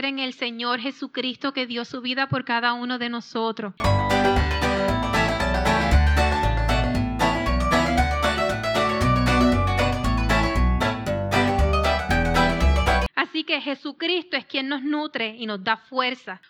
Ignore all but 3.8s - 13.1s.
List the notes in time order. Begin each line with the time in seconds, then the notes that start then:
3.84 G1 G2 D3 B5
3.99 B3
4.09 D3 G3 B3 D4 G4 D5 G5
4.24 G3 B3 G4 G5
4.36 D2 D3 D4 F#5
4.51 G3 B4
4.61 D3 G3 B3 G4 D5 G5
4.77 G3
4.88 A1 A2 E4
5.03 A3 D5
5.13 A1 E3 A3 C#4 E4 G4 C#5 E5 A5
5.28 C#4 E4 G5
5.40 B1 E2 C#4 A5
5.54 G4 F#5
5.65 C#2 E3 A3 C#4 E4 C#5 G5 A5
5.80 G4 F5
5.91 D2 D3 D4 F#5
6.07 G5
6.17 D3 A3 D4 F#4 D5 F#5 A5
6.32 D4 A5
6.43 A1 C#3 D4
6.57 D4
6.68 B2 A3 F#4 D5 F#5
6.84 D4
6.94 A1 A2
7.19 E3 A3 B3 C#4 E4 C#5 A5
7.35 C#4 E4
7.46 B1 E2 C#5
7.60 D5
7.71 C#2 E3 A3 B3 C#4 E4 C#5 E5 A5
7.85 C#4 E4 F5
7.97 D2 D3 F#5
8.11 D5
8.23 D3 A3 D4 F#4 C#5 D5 F#5
8.36 D4 F#4 E5
8.49 A1 A2 F#5
8.63 E5
8.74 D3 A3 D4 F#4 D5 F#5
8.89 C#5
9.01 B1 B2 D5
9.16 C#5
9.26 D3 B3 D4 F#4 D5 F#5
9.40 D4 F#4 E5
9.52 F#1 F#2 D5
9.67 F#4
9.77 B2 B3 D4 F#4 B4 D5 F#5
9.92 D5
10.03 A1 A2 C#5
10.17 B4
10.29 E3 A3 C#4 E4 A4 C#5 A5
10.43 C#4 E4 C#5
10.55 B1 B2
10.80 A1 A2 A3 C#4 E4 C#5 A5
11.06 G1 G2
11.31 D3 G3 B3 D4 G4 D5 E5 G5
11.47 B3 G4 C#5
11.58 D2 G2 D5
11.73 D#5
11.83 F#2 G3 B3 D4 G4 D5 E5 G5
11.99 F#5
12.09 E1 E2 G5
12.25 F#5
12.34 E3 G3 B3 E4 B4 E5 G5
12.49 B3 E4 D5
12.60 C#2 F#2 E5
12.76 D5
12.86 B1 G2 G3 B3 E4 B4 C#5 G5
13.01 B4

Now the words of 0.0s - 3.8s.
en el Señor Jesucristo que dio su vida por cada uno de nosotros.